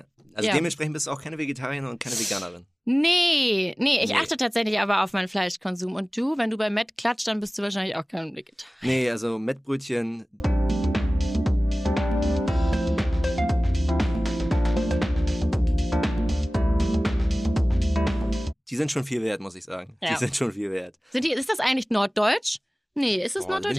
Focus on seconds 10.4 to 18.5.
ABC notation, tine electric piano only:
X:1
M:4/4
L:1/16
Q:"Swing 16ths" 1/4=118
K:Dm
V:1 name="Tine electric piano"
[G,CD]8- [G,CD]3 [G,CD] [G,CD]4 | [F,CE]8- [F,CE]3 [F,CE]4- [F,CE] | [F,B,D]8- [F,B,D]3 [F,B,D]3 z2 | [G,A,E]8- [G,A,E]3 [G,A,E]3 z2 |]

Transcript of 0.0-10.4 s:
Also Ja. dementsprechend bist du auch keine Vegetarierin und keine Veganerin. Nee, nee, ich Nee. achte tatsächlich aber auf meinen Fleischkonsum. Und du, wenn du bei Mett klatscht, dann bist du wahrscheinlich auch kein Vegetarier. Nee, also Mettbrötchen,